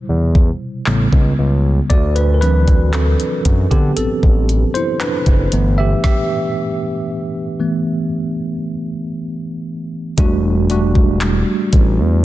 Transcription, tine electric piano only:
0.87 C#3 G3 B3
1.90 F#4 D5
2.16 D4 B4
2.34 A#4
2.41 E3 F#3 C4 D4 B4
2.93 C4 A4
3.71 B3 G4
3.97 C4 A4
4.74 E4 C5
5.00 D4 B4
5.52 E3 A3 B3
5.78 G4 E5
6.04 G4 E5
7.59 E3 A3 B3
10.18 G3 A3 D4 F#4
10.69 G3 A3 D4 F#4

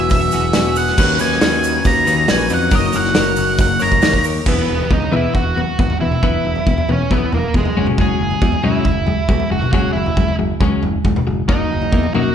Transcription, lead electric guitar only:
0.11 E5
0.77 F#5
1.21 G#5
1.87 A#5
2.30 G#5
2.54 F#5
2.75 D#5
2.96 F#5
3.61 F#5
3.82 A#5
4.49 B3
4.93 D#4
5.16 E4
5.35 F#4
6.01 E4
6.92 C#4
7.13 B3
7.34 A#3
7.56 G#3
8.01 G#4
8.64 E4
9.52 F#4
9.73 F#4
9.93 E4
11.48 D#4
12.15 F#4

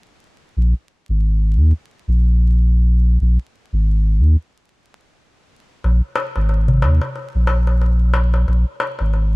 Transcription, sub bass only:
0.57 A#1
1.09 G#1
1.56 D#2
2.08 A#1
3.21 A#1
3.73 G#1
4.19 D#2
5.84 A#1
6.36 G#1
6.83 D#2
7.35 A#1
8.48 A#1
9.00 G#1

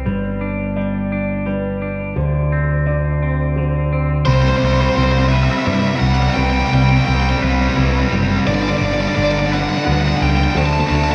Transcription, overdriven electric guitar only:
4.25 C5
4.33 C5
4.42 C5
4.49 C5
4.56 C5
4.65 C5
4.73 C5
4.81 C5
4.89 C5
4.96 C5
5.03 C5
5.12 C5
5.18 C5
5.29 E5
5.36 E5
5.44 E5
5.52 E5
5.58 E5
5.66 E5
5.73 E5
5.80 E5
5.88 E5
5.96 E5 F#5
6.07 F#5
6.15 F#5
6.22 F#5
6.30 F#5
6.34 G5
6.43 G5
6.50 G5
6.56 G5
6.66 G5
6.74 G5
6.82 G5
6.89 G5
6.97 G5
7.05 G5
7.13 G5
7.20 G5
7.29 G5
8.47 D5
8.55 D5
8.62 D5
8.69 D5
8.77 D5
8.85 D5
8.94 D5
9.01 D5
9.08 D5
9.15 D5
9.24 D5
9.31 D5
9.39 D5
9.47 D5
9.53 F#5
9.60 F#5
9.69 F#5
9.77 F#5
9.85 F#5
9.92 F#5
10.00 F#5
10.08 F#5
10.17 F#5
10.22 G5
10.30 G5
10.36 G5
10.44 G5
10.51 G5
10.57 A5
10.66 A5
10.73 A5
10.80 A5
10.89 A5
10.95 A5
11.04 A5

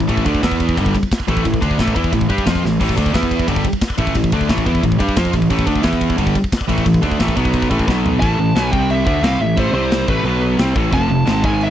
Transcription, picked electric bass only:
0.09 A1
0.26 D2
0.43 E2
0.78 G1
1.28 A1
1.45 A1
1.62 D2
1.79 A1
1.96 E2
2.12 A1
2.30 G2
2.46 F2
2.64 A1
2.80 A1
2.98 D2
3.14 E2
3.48 G1
3.99 A1
4.15 A1
4.33 D2
4.50 A1
4.66 E2
4.83 A1
5.00 G2
5.16 F2
5.33 A1
5.50 A1
5.67 D2
5.83 E2
6.18 G1
6.69 A1
6.86 A1
7.03 D2
7.20 A1
7.37 B1
7.71 A1
7.87 B1
8.22 A1
8.39 A1
8.55 B1
8.72 C2
9.06 D2
9.22 C2
9.40 A1
9.58 A1
9.72 C2
10.08 A1
10.23 B1
10.58 C2
10.75 A1
10.92 F1
11.10 F1
11.27 G#1
11.44 G#1

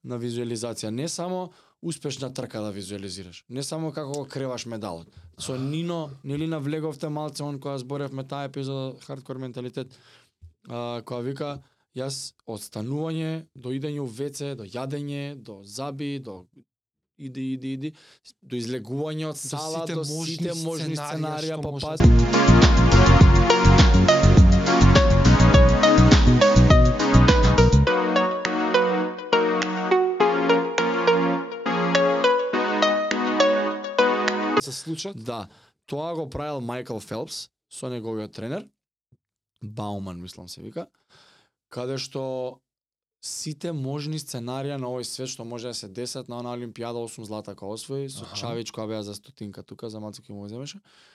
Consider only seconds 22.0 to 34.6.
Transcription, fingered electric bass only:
22.04 A#2
22.48 A#1
22.77 A#1
22.92 F#1
23.06 F1
23.21 F#1
23.65 F#1
23.94 F#2
24.23 F#1
24.37 F#2
24.81 F#1
25.10 F#1
25.25 B1
25.39 A#1
25.54 B1
25.98 B1
26.27 B2
26.56 B1
26.70 B2
27.14 B1
27.43 B1
27.58 B1
27.72 C#2

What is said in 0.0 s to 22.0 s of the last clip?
на визуализација. Не само успешна трка да визуализираш. Не само како го креваш медалот. Со Нино, нели навлеговте малце он кога зборевме таа епизода хардкор менталитет, а, која вика јас од станување до идење у веце, до јадење, до заби, до иди, иди, иди, до излегување од сала, до сите можни сценарија по да пат.